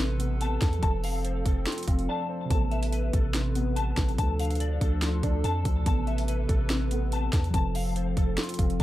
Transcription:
Already playing: 808-style bass A1, synth keys C3 B3 A4, analog synth pad C3 A4 B4, clean electric guitar C4 A4 B4 E5 A5
0.18 synth keys C3 B3, clean electric guitar B3, closed hi-hat
0.22 synth keys A4
0.41 clean electric guitar A5, closed hi-hat
0.62 808-style bass E2, kick, snare, closed hi-hat
0.73 closed hi-hat
0.78 synth keys F3, clean electric guitar A5
0.83 808-style bass F1, analog synth pad F3 C4, synth keys C4, kick, closed hi-hat
0.88 synth keys A4
1.04 clean electric guitar F5, open hi-hat
1.25 clean electric guitar C5, closed hi-hat
1.46 808-style bass F1, clean electric guitar A4, kick, closed hi-hat
1.67 clean electric guitar F4, snare, closed hi-hat
1.72 closed hi-hat
1.78 closed hi-hat
1.83 closed hi-hat
1.87 808-style bass F1, clean electric guitar C4, synth keys F5, kick, closed hi-hat
1.99 closed hi-hat
2.09 synth keys D5, clean electric guitar A5
2.29 synth keys C5
2.45 synth keys C3
2.50 808-style bass A1, analog synth pad C3 B4, synth keys B3, clean electric guitar A5, kick, closed hi-hat
2.55 synth keys A4
2.71 clean electric guitar E5, closed hi-hat
2.83 closed hi-hat
2.92 clean electric guitar B4, closed hi-hat
3.13 808-style bass A1, clean electric guitar A4, kick, closed hi-hat
3.34 clean electric guitar C4, snare, closed hi-hat
3.55 clean electric guitar B3, closed hi-hat
3.76 clean electric guitar A5, closed hi-hat
3.96 808-style bass A1, synth keys C3 B3, kick, snare, closed hi-hat
4.00 synth keys A4
4.09 closed hi-hat
4.14 synth keys F3
4.18 808-style bass D2, analog synth pad F3 D4 A4, synth keys D4, clean electric guitar A5, kick, closed hi-hat
4.23 synth keys A4
4.39 clean electric guitar F5, closed hi-hat, open hi-hat
4.45 closed hi-hat
4.50 closed hi-hat
4.55 closed hi-hat
4.60 clean electric guitar D5, closed hi-hat
4.81 808-style bass D2, clean electric guitar A4, kick, closed hi-hat
5.02 clean electric guitar F4, snare, closed hi-hat
5.23 808-style bass D2, clean electric guitar D4, synth keys D5, kick, closed hi-hat
5.44 808-style bass F2, clean electric guitar A5, synth keys A5, closed hi-hat
5.63 808-style bass D2, synth keys F3 D4, kick, closed hi-hat
5.67 synth keys A4
5.82 808-style bass A1, synth keys C3, analog synth pad C3 B4, kick, closed hi-hat
5.87 synth keys B3, clean electric guitar A5
5.91 synth keys A4
6.07 clean electric guitar E5, closed hi-hat
6.18 closed hi-hat
6.28 clean electric guitar B4, closed hi-hat
6.48 808-style bass A1, clean electric guitar A4, kick, closed hi-hat
6.69 clean electric guitar C4, snare, closed hi-hat
6.89 synth keys C3 B3, clean electric guitar B3, closed hi-hat
6.94 synth keys A4
7.12 clean electric guitar A5, closed hi-hat
7.33 808-style bass E2, kick, snare, closed hi-hat
7.44 closed hi-hat
7.50 synth keys F3, clean electric guitar A5
7.54 808-style bass F1, analog synth pad F3 C4 A4, synth keys C4, kick, closed hi-hat
7.59 synth keys A4
7.75 clean electric guitar F5, open hi-hat
7.96 clean electric guitar C5, closed hi-hat
8.17 808-style bass F1, clean electric guitar A4, kick, closed hi-hat
8.38 clean electric guitar F4, snare, closed hi-hat
8.43 closed hi-hat
8.49 closed hi-hat
8.54 closed hi-hat
8.58 808-style bass F1, clean electric guitar C4, synth keys F5, kick, closed hi-hat
8.70 closed hi-hat

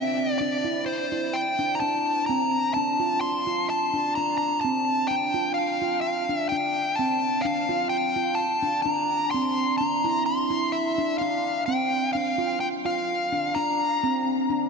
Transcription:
Already playing: handpan C4, lead electric guitar E5
0.38 handpan D4, lead electric guitar D5
0.65 handpan E4
0.86 lead electric guitar C5
1.12 handpan E4
1.33 lead electric guitar G5
1.59 handpan D4
1.75 lead electric guitar A#5
1.80 handpan D4, lead electric guitar A5
2.26 handpan C4, lead electric guitar A#5
2.74 handpan D4, lead electric guitar A5
3.00 handpan F4
3.21 lead electric guitar C6
3.47 handpan F4
3.70 lead electric guitar A5
3.94 handpan D4
4.15 handpan D4, lead electric guitar A#5
4.38 lead electric guitar A#5
4.61 handpan C4, lead electric guitar A5
5.08 handpan D4, lead electric guitar G5
5.34 handpan F4
5.54 lead electric guitar F5
5.82 handpan F4
6.01 lead electric guitar F5
6.29 handpan D4
6.38 lead electric guitar E5
6.49 handpan D4, lead electric guitar G5
6.96 handpan C4, lead electric guitar A5
7.42 handpan D4, lead electric guitar F5
7.69 handpan F4
7.89 lead electric guitar G5
8.16 handpan F4
8.35 lead electric guitar A5
8.63 handpan D4
8.82 handpan D4, lead electric guitar A#5
9.31 handpan C4, lead electric guitar C6
9.78 handpan D4, lead electric guitar A#5
10.05 handpan E4
10.26 lead electric guitar C6
10.50 handpan E4
10.72 lead electric guitar E5
10.98 handpan D4
11.18 handpan D4, lead electric guitar F5
11.66 handpan C4, lead electric guitar G5
12.13 handpan D4, lead electric guitar F5
12.38 handpan F4
12.60 lead electric guitar G5
12.85 handpan F4, lead electric guitar F5
13.33 handpan D4
13.55 handpan D4, lead electric guitar A#5
14.04 handpan C4
14.50 handpan D4

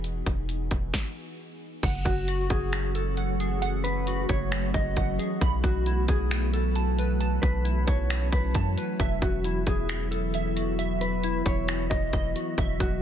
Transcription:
Already playing: 808-style bass E1, ambient pad E3 B3 D#4 F#4 G#4
0.04 closed hi-hat
0.26 808-style bass E1, kick, closed hi-hat
0.49 closed hi-hat
0.71 808-style bass E1, kick, closed hi-hat
0.94 kick, snare
1.83 808-style bass F#1, ambient pad E3 F#3 A3 C#4 F#4, synth keys F#5, kick, closed hi-hat, crash
2.05 808-style bass F#1, clean electric guitar F#4, kick, closed hi-hat
2.28 synth keys F#4, closed hi-hat
2.50 808-style bass F#1, clean electric guitar G#4, kick, closed hi-hat
2.73 finger snap, closed hi-hat
2.95 clean electric guitar A4, closed hi-hat
3.17 synth keys F#5, closed hi-hat
3.40 synth keys G#4, closed hi-hat
3.62 synth keys F#5, closed hi-hat
3.84 clean electric guitar B4, closed hi-hat
4.07 synth keys F#4, closed hi-hat
4.29 808-style bass F#1, clean electric guitar C#5, kick, closed hi-hat
4.52 finger snap, closed hi-hat
4.74 808-style bass F#1, clean electric guitar D#5, kick, closed hi-hat
4.96 808-style bass F#1, synth keys F#5, kick, closed hi-hat
5.19 synth keys G#4, closed hi-hat
5.41 808-style bass B1, ambient pad F#3 B3, synth keys B5, kick, closed hi-hat
5.64 808-style bass B1, clean electric guitar F#4, kick, closed hi-hat
5.86 synth keys E4, closed hi-hat
6.08 808-style bass B1, clean electric guitar G#4, kick, closed hi-hat
6.31 finger snap, closed hi-hat
6.53 clean electric guitar A4, closed hi-hat
6.76 synth keys A5, closed hi-hat
6.99 synth keys B4, closed hi-hat
7.20 ambient pad C#4, synth keys A5, closed hi-hat
7.42 808-style bass B1, clean electric guitar B4, kick, closed hi-hat
7.65 synth keys E4, closed hi-hat
7.87 808-style bass B1, clean electric guitar C#5, kick, closed hi-hat
8.10 finger snap, closed hi-hat
8.32 808-style bass B1, clean electric guitar B4, kick, closed hi-hat
8.55 808-style bass F#2, synth keys A5, kick, closed hi-hat
8.78 synth keys B4, closed hi-hat
9.00 808-style bass E1, ambient pad E3 B3 E4, synth keys E5, kick, closed hi-hat
9.22 808-style bass E1, clean electric guitar F#4, kick, closed hi-hat
9.44 synth keys E4, closed hi-hat
9.67 808-style bass E1, clean electric guitar G#4, kick, closed hi-hat
9.89 finger snap, closed hi-hat
10.11 clean electric guitar A4, closed hi-hat
10.34 synth keys E5, closed hi-hat
10.56 synth keys F#4, closed hi-hat
10.79 synth keys E5, closed hi-hat
11.01 clean electric guitar B4, closed hi-hat
11.24 synth keys E4, closed hi-hat
11.46 808-style bass E1, clean electric guitar C#5, kick, closed hi-hat
11.68 finger snap, closed hi-hat
11.90 808-style bass E1, clean electric guitar D#5, kick, closed hi-hat
12.13 808-style bass E1, synth keys D#5, kick, closed hi-hat
12.36 synth keys F#4, closed hi-hat
12.58 808-style bass E1, ambient pad E4, synth keys E5, kick, closed hi-hat
12.80 808-style bass E1, clean electric guitar F#4, kick, closed hi-hat

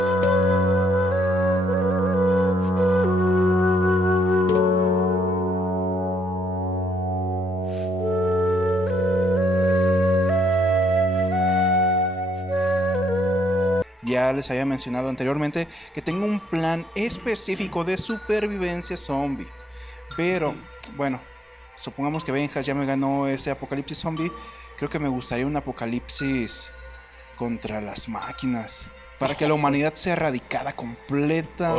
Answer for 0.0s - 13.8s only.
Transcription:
Already playing: synth drone F#2, xiao B4
0.23 handpan C#5
1.12 xiao C#5
1.67 xiao B4
1.74 xiao C#5
1.81 xiao B4
1.91 xiao C#5
1.99 xiao B4
2.06 xiao C#5
2.14 xiao B4
2.77 xiao B4
3.04 xiao F#4
4.49 handpan A4
4.55 handpan C#5
8.00 xiao A4
8.87 xiao B4 C#5
9.37 xiao C#5
10.29 xiao E5
11.32 xiao F#5
11.61 synth drone F#2
12.49 xiao C#5
12.95 xiao B4
13.02 xiao C#5
13.08 xiao B4

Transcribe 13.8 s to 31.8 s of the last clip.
Ya les había mencionado anteriormente que tengo un plan específico de supervivencia zombie. Pero, bueno, supongamos que Benjas ya me ganó ese apocalipsis zombie. Creo que me gustaría un apocalipsis contra las máquinas. Para que la humanidad sea erradicada completamente.